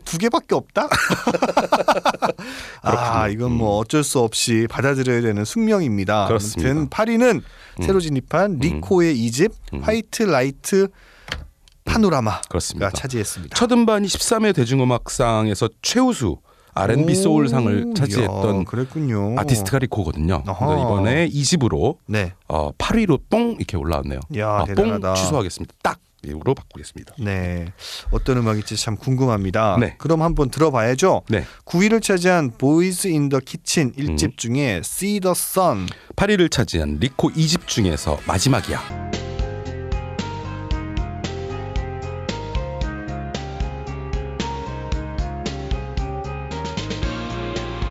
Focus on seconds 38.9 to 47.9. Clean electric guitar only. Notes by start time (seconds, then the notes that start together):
Already playing: G#3 F4
39.14 C4 G4
39.40 C4 G#4
39.66 C4 G4
39.92 C4 G#4
40.18 D#4 A#4
40.45 D#4 C5
40.71 G#3 D#4
40.97 G#3 F4
41.24 C4 G4
41.50 C4 G#4
41.76 C4 G4
42.02 C4 G#4
42.29 D#4 A#4
42.55 F4 C5
42.82 G#3 D#4
43.08 G#3 F4
43.34 C#4 G4
43.61 C4 G#4
43.87 C#4 G4
44.13 C4 G#4
44.40 C#4 A#4
44.66 D#4 C5
44.92 G#3 D#4
45.19 G#3 F4
45.45 C#4 G4
45.72 C4 G#4
45.98 C#4 G4
46.25 C4 G#4
46.51 C#4 A#4
46.78 D#4 C5
47.04 A#3 D#4
47.30 G#3 F4
47.56 A#3 G4
47.82 C4 G#4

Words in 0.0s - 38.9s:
두 개밖에 없다. 아. 이건 뭐 어쩔 수 없이 받아들여야 되는 숙명입니다. 그렇습니다. 아무튼 8위는 새로 진입한 리코의 2집 음. White Light Panorama가 그렇습니다. 차지했습니다. 첫 음반이 13회 대중음악상에서 최우수 R&B 소울 상을 오, 차지했던 이야, 그랬군요. 아티스트가 리코거든요. 그래서 이번에 2집으로 네. 어, 8위로 뽕 이렇게 올라왔네요. 야, 아. 뽕 취소하겠습니다. 딱 으로 바꾸겠습니다. 네. 어떤 음악일지 참 궁금합니다. 네. 그럼 한번 들어봐야죠. 네. 9위를 차지한 Boys in the Kitchen 1집 음. 중에 See the Sun 8위를 차지한 리코 2집 중에서 마지막이야